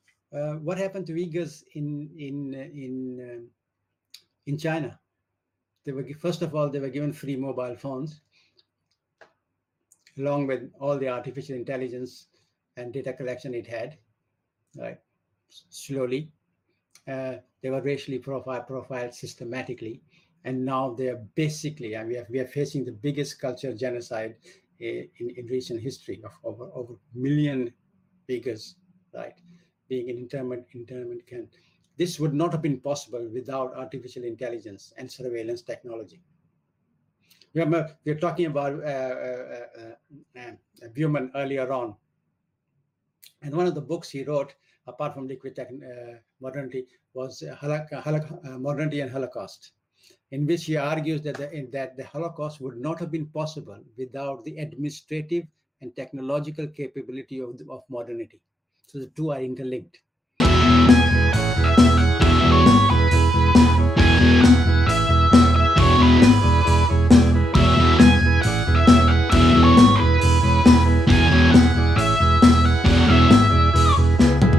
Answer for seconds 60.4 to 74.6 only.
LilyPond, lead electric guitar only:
\new Staff \with { instrumentName = "Lead electric guitar" } { \time 4/4 \key e \mixolydian \tempo 4 = 135 e''4 gis''4 fis''8. e''8. fis''8 | e''8. cis''8. b'2 r8 | gis''4 fis''4 e''4. e''8 | cis''8 b'2 r4. |
e''4 gis''4 fis''8. e''8. fis''8 | e''8. cis''8. b'2 r8 | gis''4 fis''4 e''4. fis''8 | fis''8 e''2 r4. | }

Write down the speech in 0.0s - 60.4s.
uh, what happened to Uyghurs in in in in China? They were first of all they were given free mobile phones, along with all the artificial intelligence and data collection it had. Right, slowly, uh, they were racially profiled, profiled systematically, and now they are basically, and we are, we are facing the biggest cultural genocide in, in recent history of over over million Uyghurs, right, being in internment internment camp. This would not have been possible without artificial intelligence and surveillance technology. Remember, we were talking about uh, uh, uh, uh, Bauman earlier on, and one of the books he wrote, apart from Liquid uh, Modernity, was uh, uh, Modernity and Holocaust, in which he argues that the, that the Holocaust would not have been possible without the administrative and technological capability of, the, of modernity. So the two are interlinked.